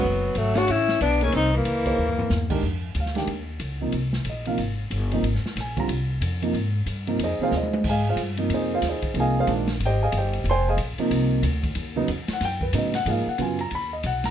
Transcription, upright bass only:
0.03 0.35 F#1 medium
0.36 0.67 G#1 medium
0.69 1.00 A1 medium
1.01 1.32 B1 medium
1.33 1.65 C2 medium
1.66 1.97 C#2 medium
1.98 2.30 D#2 medium
2.30 2.62 E2 medium
2.63 2.94 F2 medium
2.95 3.26 D2 medium
3.27 3.59 D#2 medium
3.60 3.92 C#2 medium
3.93 4.24 C2 medium
4.25 4.57 A#1 medium
4.58 4.90 G#1 medium
4.91 5.22 G1 medium
5.23 5.42 G#1 medium
5.44 muted upright bass stroke soft
5.56 5.87 A#1 medium
5.88 6.20 C2 medium
6.21 6.53 F2 medium
6.53 6.85 G#2 medium
6.86 7.18 G2 medium
7.19 7.38 F2 medium
7.39 muted upright bass stroke soft
7.52 7.84 D#2 medium
7.84 8.16 G#2 medium
8.16 8.48 G2 medium
8.49 8.81 F2 medium
8.82 9.01 D#2 medium
9.02 muted upright bass stroke soft
9.14 9.46 C2 medium
9.47 9.79 A#1 medium
9.80 10.12 G#1 medium
10.12 10.43 G1 medium
10.44 10.76 F1 medium
10.77 10.97 A#1 medium
10.98 muted upright bass stroke soft
11.10 11.42 C2 medium
11.42 11.75 D2 medium
11.75 12.07 D#2 medium
12.08 12.27 E2 medium
12.28 muted upright bass stroke soft
12.41 12.73 F#2 medium
12.73 13.05 A2 medium
13.06 13.25 G#2 medium
13.27 muted upright bass stroke soft
13.39 13.70 F#2 medium
13.71 14.03 D#2 medium
14.04 14.30 B1 medium

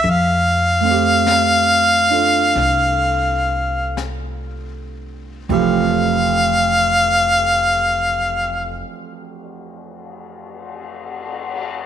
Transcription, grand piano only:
0.80 5.48 A3 soft
0.80 5.50 C4 soft
0.91 5.50 G4 medium
2.10 5.49 D4 soft
2.10 5.50 F4 soft
2.10 5.50 A4 soft
5.49 8.84 F2 medium
5.49 8.87 E3 medium
5.49 8.85 F3 medium
5.49 8.86 A3 medium
5.49 8.87 G4 medium

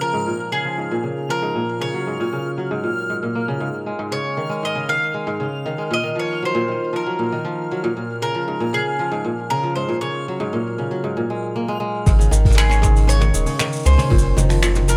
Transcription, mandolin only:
0.01 0.49 A#4 medium
0.52 1.32 G#4 medium
1.30 1.78 A#4 medium
1.81 2.54 C#5 medium
4.12 4.65 C#5 medium
4.65 4.91 D#5 medium
4.89 5.88 F5 medium
5.93 6.19 D#5 medium
6.19 6.45 C#5 medium
6.45 6.96 C5 medium
6.96 7.68 A#4 medium
8.22 8.75 A#4 medium
8.74 9.53 G#4 medium
9.50 9.75 A#4 medium
9.76 10.01 C5 medium
10.01 10.74 C#5 medium
12.58 13.06 G#4 medium
13.09 13.86 C#5 loud
13.86 14.89 C5 loud
14.89 14.96 A#4 medium

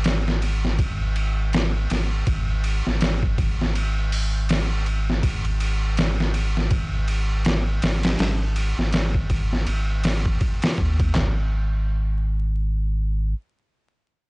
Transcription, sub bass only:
0.00 1.87 G#1 loud
1.91 2.24 G#1 medium
2.27 2.82 G#1 loud
2.87 5.21 G#1 medium
5.23 7.80 G#1 loud
7.82 8.16 G#1 medium
8.19 8.74 G#1 loud
8.78 9.66 G#1 medium
9.67 10.38 G#1 medium
10.78 11.12 D#2 loud
11.15 13.34 G#1 loud

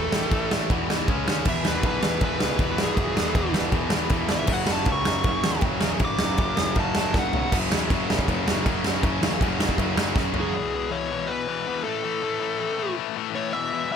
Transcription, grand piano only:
0.14 0.29 A1 medium
0.31 0.48 A1 medium
0.51 0.67 A1 medium
0.70 0.86 E1 medium
0.90 1.06 E2 medium
1.08 1.24 C#2 medium
1.27 1.43 D#2 medium
1.45 1.62 E1 medium
1.64 1.80 E1 medium
1.83 2.00 B1 medium
2.04 2.20 E2 medium
2.21 2.38 E1 medium
2.41 2.57 C#2 medium
2.59 2.75 E1 medium
2.79 2.95 C#1 medium
2.97 3.13 B0 loud
3.16 3.33 E1 medium
3.35 3.51 E1 medium
3.54 3.70 E1 loud
3.72 3.89 E1 loud
3.91 4.08 E2 medium
4.10 4.27 E1 medium
4.30 4.46 G#1 medium
4.49 4.65 F#1 loud
4.68 4.84 F#1 medium
4.87 5.03 C#2 loud
5.07 5.23 F#2 medium
5.24 5.41 F#1 medium
5.45 5.61 E2 medium
5.62 5.79 F#1 medium
5.83 5.99 E1 medium
6.00 6.17 C#1 medium
6.19 6.36 F#1 medium
6.38 6.55 F#1 medium
6.58 6.74 F#1 medium
6.76 6.92 F#1 medium
6.95 7.11 F#2 medium
7.14 7.30 F#1 medium
7.33 7.49 B1 medium
7.52 7.71 F#1 loud
7.71 7.89 E2 medium
7.90 8.08 F#1 medium
8.10 8.26 F#1 medium
8.28 8.46 F#1 loud
8.48 8.66 F#1 medium
8.66 9.02 F#2 medium
9.03 9.21 F#1 loud
9.21 9.40 E2 medium
9.41 9.56 F#1 loud
9.58 9.77 F#1 medium
9.78 9.93 F#1 loud
9.94 10.14 F#1 medium
10.16 10.52 F#2 loud

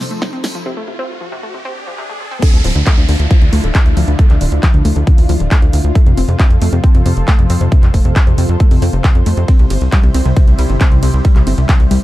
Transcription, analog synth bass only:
2.53 2.61 D2 medium
2.64 2.72 D1 loud
2.75 2.83 D2 medium
2.98 3.05 D2 medium
3.09 3.16 D2 loud
3.20 3.27 D2 medium
3.42 3.49 D2 medium
3.53 3.60 D2 loud
3.64 3.71 D1 medium
3.86 3.93 D2 medium
3.97 4.04 D2 loud
4.08 4.16 D2 medium
4.30 4.38 D2 medium
4.41 4.49 D1 loud
4.52 4.60 D2 medium
4.74 4.82 D2 medium
4.85 4.93 D2 loud
4.96 5.04 D2 medium
5.18 5.26 D2 medium
5.29 5.37 D2 loud
5.40 5.48 D1 medium
5.62 5.70 D2 medium
5.73 5.81 D2 loud
5.84 5.92 D2 medium
6.06 6.14 F2 medium
6.17 6.25 F1 loud
6.28 6.36 F2 medium
6.51 6.58 F2 medium
6.62 6.69 F2 loud
6.73 6.80 F2 medium
6.95 7.02 F2 medium
7.06 7.13 F2 loud
7.17 7.24 F1 medium
7.39 7.46 F2 medium
7.50 7.57 F2 loud
7.61 7.68 F2 loud
7.83 7.91 F2 medium
7.94 8.02 F1 loud
8.05 8.13 F2 medium
8.27 8.35 F2 medium
8.38 8.46 F2 loud
8.49 8.57 F2 medium
8.71 8.79 F2 medium
8.82 8.90 F2 loud
8.93 9.01 F1 medium
9.15 9.23 F2 medium
9.26 9.34 F2 loud
9.37 9.45 F2 medium
9.59 9.67 C2 medium
9.70 9.78 G1 loud
9.81 9.89 C2 medium
10.03 10.11 C2 medium
10.14 10.22 C2 loud
10.25 10.33 C2 medium
10.48 10.55 C2 medium
10.59 10.66 C2 loud
10.70 10.77 G1 medium
10.92 10.99 C2 medium
11.03 11.10 C2 loud
11.14 11.21 C2 medium
11.36 11.43 C2 medium
11.47 11.54 G1 loud
11.58 11.66 C2 medium
11.80 11.88 C2 medium
11.91 11.99 C2 loud

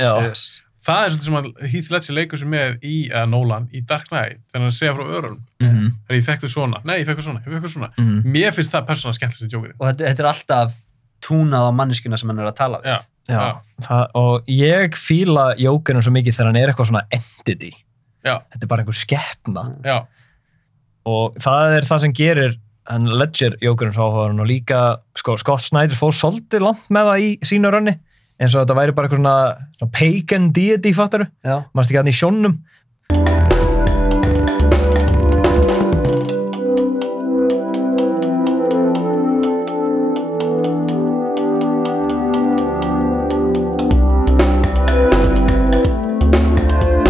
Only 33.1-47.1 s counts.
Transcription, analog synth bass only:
33.10 33.44 E2 loud
33.51 34.16 E1 medium
34.60 35.37 D2 medium
35.56 35.64 D2 loud
43.91 44.20 C2 medium
44.27 45.05 C2 medium
45.12 45.78 G1 medium
46.21 46.99 D2 medium
47.05 47.10 A1 loud

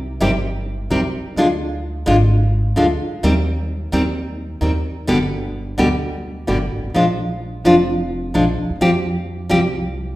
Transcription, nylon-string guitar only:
0.20 0.30 C3 medium
0.20 0.30 D#3 medium
0.20 0.30 G3 loud
0.20 0.30 C4 medium
0.20 0.30 G4 medium
0.90 1.00 C3 medium
0.90 1.00 D#3 medium
0.90 1.00 G3 medium
0.90 1.00 C4 medium
0.90 1.00 G4 medium
1.37 1.46 D3 medium
1.37 1.47 G#3 medium
1.37 1.47 D4 medium
1.37 1.47 F4 medium
2.06 2.15 D3 loud
2.06 2.16 G#3 medium
2.06 2.16 D4 loud
2.06 2.16 F4 loud
2.76 2.85 D3 medium
2.76 2.85 G#3 medium
2.76 2.86 D4 medium
2.76 2.86 F4 loud
3.23 3.32 D#3 medium
3.23 3.32 G3 loud
3.23 3.33 C4 medium
3.92 4.01 D#3 medium
3.92 4.02 G3 loud
3.92 4.02 C4 loud
4.61 4.70 D#3 medium
4.61 4.71 G3 medium
4.61 4.71 C4 medium
5.07 5.17 B2 medium
5.07 5.17 D3 loud
5.07 5.17 G3 medium
5.07 5.17 B3 medium
5.07 5.17 G4 medium
5.78 5.87 B2 medium
5.78 5.87 D3 medium
5.78 5.87 G3 medium
5.78 5.87 B3 loud
5.78 5.88 G4 medium
6.47 6.57 B2 medium
6.47 6.57 D3 medium
6.47 6.57 G3 medium
6.47 6.57 B3 medium
6.47 6.57 G4 medium
6.94 7.04 F3 medium
6.94 7.04 G#3 medium
6.94 7.04 D4 medium
6.94 7.04 F4 medium
7.65 7.74 F3 medium
7.65 7.74 G#3 medium
7.65 7.74 D4 loud
7.65 7.75 F4 medium
8.34 8.43 F3 medium
8.34 8.43 G#3 medium
8.34 8.44 D4 medium
8.34 8.44 F4 medium
8.81 8.90 F3 medium
8.81 8.90 G3 medium
8.81 8.90 C4 medium
8.81 8.90 G4 loud
9.49 9.59 F3 medium
9.49 9.59 G3 loud
9.49 9.59 C4 loud
9.49 9.59 G4 loud

